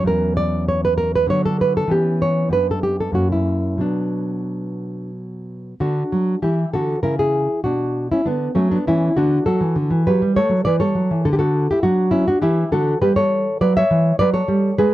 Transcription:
0.04 1.25 E2 medium
0.04 1.26 F#3 soft
0.04 1.26 C#4 soft
0.04 0.36 A#4 medium
0.37 0.67 D5 medium
0.68 0.84 C#5 medium
0.85 0.97 B4 medium
0.98 1.14 A#4 medium
1.15 1.30 B4 medium
1.27 1.88 D3 medium
1.27 1.87 F#3 soft
1.27 1.89 D4 soft
1.27 1.45 C#5 medium
1.46 1.61 A4 medium
1.61 1.76 B4 medium
1.77 1.92 A4 medium
1.88 2.50 E3 medium
1.88 2.49 B3 soft
1.88 2.51 C#4 soft
1.88 2.22 G4 medium
2.22 2.52 C#5 medium
2.49 3.11 F#2 medium
2.49 3.13 B3 soft
2.49 3.13 D4 soft
2.49 2.69 B4 medium
2.71 2.83 A4 medium
2.83 3.00 G4 medium
3.00 3.14 A4 medium
3.12 3.78 F#2 soft
3.12 3.79 A#3 soft
3.12 3.79 C#4 soft
3.12 3.32 F#4 medium
3.32 3.80 E4 medium
3.77 5.73 B2 soft
3.77 5.74 F#3 soft
3.77 5.74 B3 soft
3.77 5.10 D4 medium
5.80 6.03 D3 medium
5.80 6.39 D4 medium
5.80 6.40 F#4 medium
6.12 6.34 F#3 medium
6.42 6.64 E3 medium
6.42 6.72 E4 medium
6.42 6.72 G4 medium
6.73 6.96 D3 medium
6.73 7.02 F#4 medium
6.73 7.02 A4 medium
7.03 7.47 C#3 medium
7.03 7.18 E4 medium
7.03 7.18 A#4 medium
7.19 7.62 E4 medium
7.19 7.63 G#4 medium
7.64 8.08 B2 medium
7.64 8.07 D4 medium
7.64 8.08 F#4 medium
8.12 8.25 C#4 medium
8.12 8.26 E4 medium
8.26 8.48 D3 medium
8.26 8.54 B3 medium
8.26 8.54 D4 medium
8.55 8.77 F#3 medium
8.55 8.70 A3 medium
8.55 8.70 C#4 medium
8.71 8.86 B3 medium
8.71 8.86 D4 medium
8.87 9.09 E3 medium
8.87 9.15 C#4 medium
8.87 9.16 E4 medium
9.17 9.38 D3 medium
9.17 9.45 D4 medium
9.17 9.45 F#4 medium
9.46 9.61 F#3 medium
9.46 10.03 F#4 medium
9.46 10.04 A4 medium
9.61 9.75 E3 medium
9.76 9.90 D3 medium
9.91 10.05 E3 medium
10.07 10.21 F#3 medium
10.07 10.35 G4 medium
10.07 10.35 B4 medium
10.22 10.36 G3 medium
10.36 10.51 A3 medium
10.36 10.65 A4 medium
10.36 10.64 C#5 loud
10.49 10.64 F#3 medium
10.65 10.80 E3 medium
10.65 10.80 B4 medium
10.65 10.79 D5 medium
10.80 10.94 G3 medium
10.80 11.22 A4 medium
10.80 11.23 C#5 medium
10.95 11.09 F#3 medium
11.11 11.25 E3 medium
11.25 11.67 D3 medium
11.25 11.32 A4 medium
11.33 11.38 G4 medium
11.39 11.67 F#4 medium
11.39 11.68 A4 medium
11.71 11.84 E4 medium
11.71 11.83 G4 medium
11.83 12.26 F#3 medium
11.83 12.11 D4 medium
11.83 12.11 F#4 loud
12.11 12.26 C#4 medium
12.11 12.26 E4 medium
12.28 12.42 D4 medium
12.28 12.42 F#4 medium
12.42 12.63 E3 medium
12.42 12.70 E4 medium
12.42 12.70 G4 loud
12.72 12.93 D3 medium
12.72 13.00 F#4 medium
12.72 13.01 A4 loud
13.02 13.44 G3 medium
13.02 13.16 G4 medium
13.02 13.16 B4 loud
13.16 13.58 A4 medium
13.16 13.59 C#5 loud
13.61 13.82 F#3 medium
13.61 13.75 B4 medium
13.61 13.75 D5 loud
13.77 14.18 C#5 medium
13.77 14.18 E5 loud
13.91 14.11 E3 medium
14.19 14.41 F#3 medium
14.19 14.34 B4 medium
14.19 14.33 D5 loud
14.34 14.76 A4 medium
14.34 14.77 C#5 loud
14.48 14.70 G3 medium
14.78 14.93 G#3 medium
14.78 14.93 G#4 medium
14.78 14.93 B4 loud

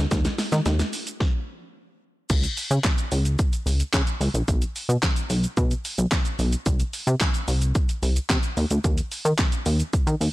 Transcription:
0.11 0.28 D#2 loud
0.11 kick loud
0.11 snare loud
0.11 closed hi-hat medium
0.11 shaker medium
0.25 snare loud
0.25 closed hi-hat medium
0.25 shaker medium
0.38 snare loud
0.38 open hi-hat medium
0.38 shaker medium
0.52 0.61 D#3 loud
0.52 snare loud
0.52 closed hi-hat medium
0.52 shaker medium
0.66 0.83 D#2 loud
0.66 snare loud
0.66 closed hi-hat medium
0.66 shaker medium
0.79 snare loud
0.79 closed hi-hat medium
0.79 shaker medium
0.93 open hi-hat medium
0.93 shaker medium
1.07 closed hi-hat medium
1.07 shaker medium
1.20 kick loud
1.20 snare medium
2.30 2.46 C#2 loud
2.30 kick loud
2.30 closed hi-hat medium
2.30 crash loud
2.30 shaker medium
2.43 closed hi-hat medium
2.43 shaker medium
2.57 open hi-hat medium
2.57 shaker medium
2.71 2.79 C#3 loud
2.71 closed hi-hat medium
2.71 shaker medium
2.84 kick loud
2.84 snare loud
2.84 clap loud
2.84 closed hi-hat medium
2.84 shaker medium
2.98 closed hi-hat medium
2.98 shaker medium
3.12 3.37 C#2 medium
3.12 open hi-hat medium
3.12 shaker medium
3.25 closed hi-hat medium
3.25 shaker medium
3.39 kick loud
3.39 closed hi-hat medium
3.39 shaker medium
3.53 closed hi-hat medium
3.53 shaker medium
3.66 3.83 C#2 medium
3.66 open hi-hat medium
3.66 shaker medium
3.80 closed hi-hat medium
3.80 shaker medium
3.94 4.02 C#3 loud
3.94 kick loud
3.94 snare medium
3.94 clap loud
3.94 closed hi-hat medium
3.94 shaker medium
4.07 closed hi-hat medium
4.07 shaker medium
4.21 4.29 C#2 loud
4.21 open hi-hat medium
4.21 shaker soft
4.34 4.43 A#1 medium
4.34 closed hi-hat medium
4.34 shaker medium
4.48 4.65 B1 loud
4.48 kick loud
4.48 closed hi-hat medium
4.48 shaker medium
4.62 closed hi-hat medium
4.62 shaker medium
4.76 open hi-hat medium
4.76 shaker medium
4.89 4.97 B2 loud
4.89 closed hi-hat medium
4.89 shaker medium
5.03 kick loud
5.03 snare loud
5.03 clap loud
5.03 closed hi-hat medium
5.03 shaker medium
5.16 closed hi-hat medium
5.16 shaker medium
5.30 5.46 B1 medium
5.30 open hi-hat medium
5.30 shaker medium
5.44 closed hi-hat soft
5.44 shaker medium
5.57 5.74 B2 loud
5.57 kick loud
5.57 closed hi-hat medium
5.57 shaker medium
5.71 closed hi-hat medium
5.71 shaker medium
5.85 open hi-hat medium
5.85 shaker medium
5.98 6.06 B1 loud
5.98 closed hi-hat medium
5.98 shaker medium
6.12 kick loud
6.12 snare loud
6.12 clap loud
6.12 closed hi-hat medium
6.12 shaker medium
6.25 closed hi-hat medium
6.25 shaker medium
6.39 6.56 B1 medium
6.39 open hi-hat medium
6.39 shaker medium
6.53 closed hi-hat medium
6.53 shaker medium
6.66 6.83 C2 loud
6.66 kick loud
6.66 closed hi-hat medium
6.66 shaker medium
6.80 closed hi-hat medium
6.80 shaker medium
6.93 open hi-hat medium
6.93 shaker medium
7.07 7.15 C3 loud
7.07 closed hi-hat medium
7.07 shaker medium
7.20 kick loud
7.20 snare loud
7.20 clap loud
7.20 closed hi-hat medium
7.20 shaker medium
7.34 closed hi-hat medium
7.34 shaker medium
7.48 7.73 C2 loud
7.48 open hi-hat medium
7.48 shaker medium
7.61 closed hi-hat medium
7.61 shaker medium
7.75 kick loud
7.75 closed hi-hat medium
7.75 shaker medium
7.89 closed hi-hat medium
7.89 shaker medium
8.03 8.19 C2 medium
8.03 open hi-hat medium
8.03 shaker medium
8.16 closed hi-hat medium
8.16 shaker medium
8.30 8.38 C3 loud
8.30 kick loud
8.30 snare loud
8.30 clap loud
8.30 closed hi-hat medium
8.30 shaker medium
8.43 closed hi-hat medium
8.43 shaker medium
8.57 8.65 D#2 loud
8.57 open hi-hat medium
8.57 shaker soft
8.71 8.79 D2 medium
8.71 closed hi-hat medium
8.71 shaker medium
8.84 9.01 D#2 loud
8.84 kick loud
8.84 closed hi-hat medium
8.84 shaker medium
8.98 closed hi-hat medium
8.98 shaker medium
9.12 open hi-hat medium
9.12 shaker medium
9.25 9.33 D#3 loud
9.25 closed hi-hat medium
9.25 shaker medium
9.38 kick loud
9.38 snare loud
9.38 clap loud
9.38 closed hi-hat medium
9.38 shaker medium
9.52 closed hi-hat medium
9.52 shaker medium
9.66 9.83 D#2 loud
9.66 open hi-hat medium
9.66 shaker medium
9.80 closed hi-hat medium
9.80 shaker medium
9.93 kick loud
9.93 closed hi-hat medium
9.93 shaker medium
10.07 10.15 D#3 loud
10.07 closed hi-hat medium
10.07 shaker medium
10.21 10.29 D#2 medium
10.21 open hi-hat medium
10.21 shaker medium

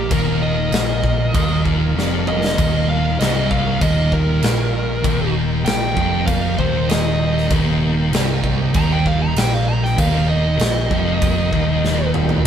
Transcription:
0.00 12.43 D#3 medium
0.00 12.43 A#3 medium
0.00 5.02 F4 medium
0.00 0.10 G4 medium
0.11 0.68 D#1 loud
0.11 0.71 D#2 loud
0.11 0.41 A#4 medium
0.11 kick loud
0.11 crash medium
0.42 1.61 D#5 loud
0.71 1.29 A#1 loud
0.71 1.33 A#2 loud
0.71 snare loud
0.71 crash medium
1.04 kick medium
1.34 1.92 D#1 loud
1.34 1.95 D#2 loud
1.34 kick loud
1.34 crash medium
1.65 kick medium
1.95 2.53 F1 loud
1.95 2.57 F2 loud
1.95 snare medium
2.27 2.87 D#5 loud
2.27 mid tom medium
2.45 snare loud
2.57 3.15 D#1 loud
2.57 3.18 D#2 loud
2.57 kick loud
2.57 crash medium
2.89 3.19 F5 medium
3.19 3.77 C1 loud
3.19 3.80 C2 loud
3.19 3.49 D#5 medium
3.19 snare loud
3.19 crash medium
3.51 3.80 F5 loud
3.51 kick medium
3.81 4.39 D#1 medium
3.81 4.42 D#2 loud
3.81 4.11 D#5 loud
3.81 kick loud
3.81 crash medium
4.12 5.32 A#4 loud
4.12 kick medium
4.43 5.01 A#1 medium
4.43 5.03 A#2 loud
4.43 snare loud
4.43 crash medium
5.04 5.62 D#1 loud
5.04 5.64 D#2 loud
5.04 12.42 G4 medium
5.04 kick loud
5.04 crash medium
5.65 5.94 A#1 medium
5.65 5.94 A#2 loud
5.65 6.25 G5 loud
5.65 snare loud
5.65 crash medium
5.94 6.54 F1 loud
5.94 6.56 F2 loud
5.94 kick medium
6.26 6.57 F5 medium
6.26 kick loud
6.26 crash medium
6.56 7.47 D#1 medium
6.56 7.48 D#2 loud
6.56 6.88 C5 medium
6.56 kick medium
6.89 7.49 D#5 loud
6.89 snare loud
6.89 crash medium
7.38 snare soft
7.49 8.09 D#1 loud
7.49 8.11 D#2 loud
7.49 kick loud
7.49 crash medium
8.11 8.70 C1 loud
8.11 8.73 C2 loud
8.11 snare loud
8.11 crash medium
8.44 kick medium
8.74 9.32 D#1 loud
8.74 9.35 D#2 loud
8.74 8.91 A#5 loud
8.74 kick loud
8.74 crash medium
8.93 9.06 G5 medium
9.06 9.21 F5 medium
9.06 kick medium
9.22 9.37 A#5 loud
9.35 9.94 A#1 loud
9.35 9.96 A#2 loud
9.35 9.54 G5 medium
9.35 snare loud
9.35 crash medium
9.54 9.68 F5 loud
9.68 9.83 A#5 loud
9.83 9.99 G5 medium
9.83 snare soft
9.97 10.56 D#1 loud
9.97 10.58 D#2 loud
9.97 10.29 F5 medium
9.97 kick loud
9.97 crash medium
10.29 12.10 D#5 loud
10.58 10.89 A#1 loud
10.58 10.89 A#2 loud
10.58 snare loud
10.58 crash medium
10.90 11.49 F1 loud
10.90 11.51 F2 loud
10.90 kick medium
11.22 kick loud
11.22 crash medium
11.52 12.41 D#1 loud
11.52 12.43 D#2 loud
11.52 kick medium
11.85 snare medium
12.14 mid tom medium
12.29 floor tom medium
12.43 12.46 C2 loud

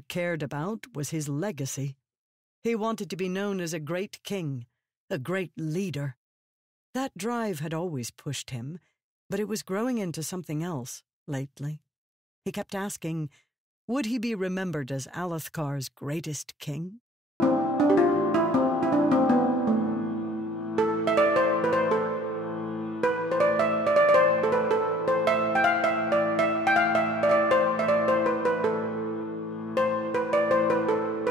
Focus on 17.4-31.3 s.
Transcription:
17.40 20.79 A2 medium
17.40 20.79 E3 medium
17.40 17.80 C4 medium
17.80 17.90 D4 medium
17.90 17.97 G4 medium
17.97 18.36 F4 medium
18.34 18.54 E4 medium
18.54 18.83 C4 medium
18.83 18.92 E4 medium
18.92 19.11 D4 medium
19.12 19.28 C4 medium
19.30 19.68 B3 medium
19.67 20.38 A3 medium
20.78 25.29 A2 medium
20.78 25.28 E3 medium
20.78 21.04 A4 medium
21.07 21.17 E5 medium
21.17 21.36 D5 medium
21.36 21.64 C5 medium
21.64 21.72 B4 medium
21.73 21.90 C5 medium
21.91 22.43 A4 medium
23.03 23.32 B4 medium
23.32 23.40 C5 medium
23.40 23.60 D5 medium
23.59 23.88 E5 medium
23.87 23.95 D5 medium
23.96 24.08 D5 medium
24.09 24.16 D5 medium
24.14 24.41 C5 medium
24.43 24.53 A4 medium
24.52 24.72 B4 medium
24.71 25.06 A4 medium
25.08 25.28 C5 medium
25.27 29.77 A2 medium
25.27 29.77 E3 medium
25.27 25.57 E5 loud
25.55 25.64 G5 medium
25.64 25.82 F5 medium
25.84 26.10 E5 medium
26.12 26.30 D5 medium
26.39 26.69 E5 loud
26.67 26.77 G5 medium
26.76 26.94 F5 medium
26.95 27.25 E5 medium
27.23 27.28 D5 medium
27.29 27.41 D5 medium
27.29 27.34 E5 medium
27.51 27.81 C5 medium
27.79 27.84 E5 medium
27.88 28.09 D5 medium
28.08 28.28 C5 medium
28.26 28.44 B4 medium
28.45 28.63 B4 medium
28.64 29.35 A4 medium
29.77 31.31 A2 medium
29.77 31.31 E3 medium
29.77 30.12 C5 medium
30.14 30.34 B4 medium
30.33 30.53 D5 medium
30.51 30.71 C5 medium
30.70 30.88 B4 medium
30.89 31.28 A4 medium
31.27 31.31 B4 medium

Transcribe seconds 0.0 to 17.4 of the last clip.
cared about was his legacy. He wanted to be known as a great king, a great leader. That drive had always pushed him, but it was growing into something else lately. He kept asking, would he be remembered as Alethkar's greatest king?